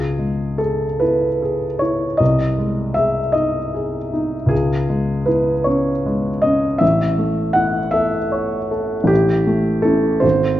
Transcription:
Already playing: C#2 G#4
0.18 G#3
0.58 G#4 A4
1.00 E4 B4
1.42 G#4
1.79 E4 C#5
2.17 C2 D#5
2.58 G#3
2.94 G#4 E5
3.32 D#4 D#5
3.74 G#4
4.13 D#4
4.46 C#2 G#4
4.89 G#3
5.26 E4 B4
5.64 C#4 C#5
6.06 G#3
6.42 C#4 D#5
6.78 A1 E5
7.18 A3
7.53 E4 F#5
7.91 A4 E5
8.32 C#5
8.71 A4
9.04 A1 G4
9.47 A3
9.82 C#4 E4 A4
10.20 G#1 C5

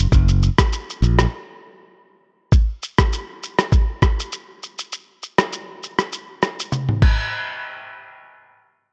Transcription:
0.12 F#1, kick, shaker
0.28 shaker
0.43 shaker
0.58 kick, cross-stick, shaker
0.73 shaker
0.90 shaker
1.02 A#1, shaker
1.19 cross-stick, shaker
2.52 kick, shaker
2.83 shaker
2.98 kick, cross-stick, shaker
3.13 shaker
3.43 shaker
3.59 cross-stick, shaker
3.72 kick, shaker
4.02 kick, cross-stick, shaker
4.20 shaker
4.32 shaker
4.63 shaker
4.78 shaker
4.92 shaker
5.23 shaker
5.38 cross-stick, shaker
5.53 shaker
5.83 shaker
5.99 cross-stick, shaker
6.12 shaker
6.42 cross-stick, shaker
6.59 shaker
6.72 high tom, shaker
6.89 mid tom
7.02 kick, crash

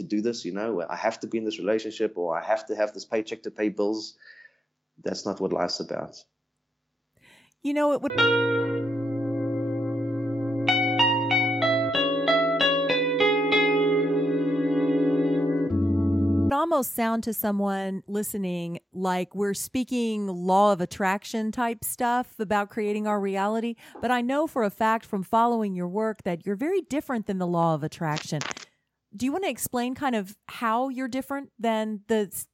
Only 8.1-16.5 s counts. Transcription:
8.14 A#2 C#4 E4 G4 C5
8.18 A#4
10.68 F#5
10.99 A#5
11.31 F#5
11.62 E5
11.93 E3 C#4 D4 F#4 G#4 B4 C#5
12.28 E5
12.61 C#5
12.90 B4
13.20 G#4
13.52 G#4
15.70 F#2 G#3 A3 C#4 E4

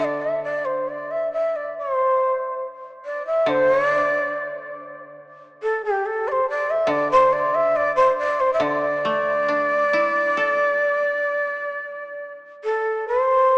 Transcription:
Already playing: D3
0.04 D5
0.21 E5
0.44 D5
0.65 C5
0.89 D5
1.11 E5
1.33 E5
1.56 D5
1.78 C5
3.05 D5
3.27 E5
3.46 D3 C5
3.72 C#5
3.87 D5
5.62 A4
5.85 G4
6.06 A4
6.28 C5 D5
6.49 D5
6.70 E5
6.87 D3 D5
7.12 C5
7.33 D5
7.55 E5
7.76 D5
7.96 C5
8.18 D5
8.40 C5
8.53 E5
8.60 D3 D5
9.05 A3
9.48 D4
9.93 E4
10.37 A4
12.64 A4
13.08 C5

